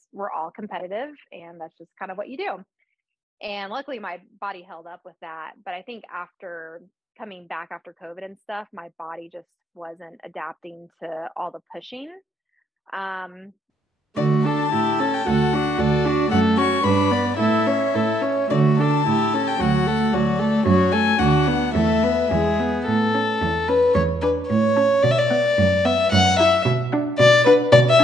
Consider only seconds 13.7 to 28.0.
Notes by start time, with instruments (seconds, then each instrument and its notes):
14.16 cello D3, viola A3, violin F#4 D5
14.45 viola D4, violin A4 A5
14.72 cello A2, viola E4, violin G4
14.99 viola C#4, violin A4
15.14 violin G5
15.26 cello D2, viola F#4, violin A4 F#5
15.53 viola D4, violin F#4
15.78 cello D2, viola F#4, violin A4 D5
16.05 viola D4, violin F#4
16.31 cello F#2, viola A3, violin A4 F#5
16.57 viola C#4, violin F#4 C#6
16.84 cello G2, viola D4, violin B4 B5
17.11 viola B3, violin D5
17.37 cello A2, viola E4, violin A4 E5
17.66 viola C#4, violin C#5
17.94 cello A2, viola E4, violin A4
18.21 viola C#4, violin C#5
18.50 cello D3, viola A3, violin F#4 D5
18.79 viola D4, violin A4 A5
19.06 cello A2, viola E4, violin G4
19.34 viola C#4, violin A4
19.47 violin G5
19.60 cello D2, viola F#3, violin F#4 F#5
19.87 viola A3, violin A4
20.13 cello D2, viola F#3, violin F#4 D5
20.39 viola A3, violin A4
20.65 cello F#2, viola F#3, violin F#4 C#5
20.92 viola A3, violin A4 G#5
21.19 cello D2, viola D4, violin F#4 F#5
21.47 viola B3, violin D4
21.75 cello E2, viola A3, violin A4 E5
22.03 viola B3, violin B4
22.31 cello E2, viola G#3, violin G#4
22.59 viola B3
22.86 cello A2, violin A4
23.14 viola C#4, violin A5
23.41 cello E2
23.68 viola C#4, violin B4 A5
23.94 cello E2, violin C#5
24.21 viola D4, violin B4 G#5
24.49 cello A2, violin C#5
24.76 viola C#4, violin A5
25.03 cello B2, violin D5
25.11 violin E5
25.18 violin D5
25.31 viola B3, violin F#5
25.58 cello F#2
25.85 viola B3, violin E5 F#5
26.12 cello F#2, violin F#5
26.38 viola E4, violin E5 A#5
26.66 cello B2
26.92 viola D4, violin F#5
27.19 cello B2, violin D5
27.45 viola D4, violin B4 F#5
27.72 cello B2, violin D5
27.90 violin E5
27.99 viola D4, violin G#5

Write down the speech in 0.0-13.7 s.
we're all competitive and that's just kind of what you do. And luckily my body held up with that. But I think after coming back after COVID and stuff, my body just wasn't adapting to all the pushing. Um,